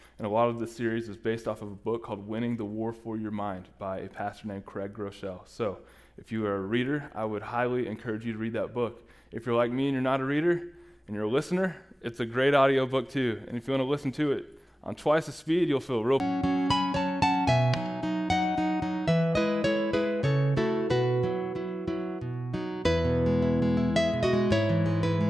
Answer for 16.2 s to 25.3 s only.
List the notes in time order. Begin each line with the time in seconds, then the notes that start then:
Already playing: F#3 C#4 C#5 F#5
16.44 F#3 C#4
16.70 F#3 C#4 G#5 B5
16.94 F#3 C#4 C#5 A5
17.22 F#3 C#4 F#5 A5
17.47 B2 E5 G#5
17.76 F#3 D#4
18.03 F#3 D#4
18.30 F#3 D#4 D#5 F#5
18.57 F#3 D#4
18.82 F#3 D#4
19.08 E3 B4 E5
19.35 G#3 E4 B4 D#5
19.64 G#3 E4 A4 C#5
19.93 G#3 E4 G#4 B4
20.23 C#3 A4 C#5
20.57 A3 E4 F#4 A4
20.90 B2 F#4 B4
21.23 F#3 E4
21.55 F#3 E4
21.88 F#3 E4
22.21 B2
22.54 F#3 D#4
22.85 E2 E4 B4
23.05 B2
23.26 G#3
23.42 E4
23.62 G#3
23.77 E4
23.96 G#3 G#4 E5
24.14 B2
24.23 F#4 D#5
24.33 G#3
24.50 G#2 E4 C#5
24.69 E3
24.86 G#3
25.03 E4 B4
25.21 G#3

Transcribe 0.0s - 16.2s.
And a lot of this series is based off of a book called Winning the War for Your Mind by a pastor named Craig Groeschel. So if you are a reader, I would highly encourage you to read that book. If you're like me and you're not a reader and you're a listener, it's a great audio book too. And if you want to listen to it on twice the speed, you'll feel real